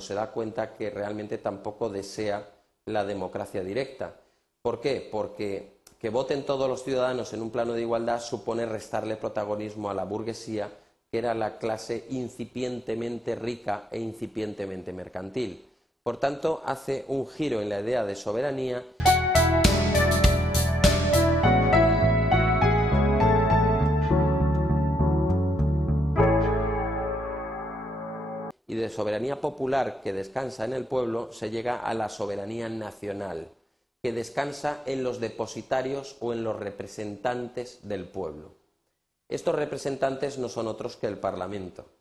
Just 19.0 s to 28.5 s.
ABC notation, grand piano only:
X:1
M:4/4
L:1/8
Q:"Swing 16ths" 1/4=101
K:A
V:1 name="Grand piano"
[Ff] [Ee]2 [Dd]3 [Dd] [Ee] | [Ff] [Ee]2 [Ff] [Gg]2 [Aa] [Aa]- | [Aa]6 z2 | [EGAc]8 |]
V:2 name="Grand piano" clef=bass
z2 [F,G,D]6 | [G,B,C]4- [G,B,C] [G,B,C] z2 | z [E,F,C] z2 [E,F,C] z3 | A,,,8 |]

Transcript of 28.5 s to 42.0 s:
y de soberanía popular que descansa en el pueblo se llega a la soberanía nacional, que descansa en los depositarios o en los representantes del pueblo. Estos representantes no son otros que el Parlamento,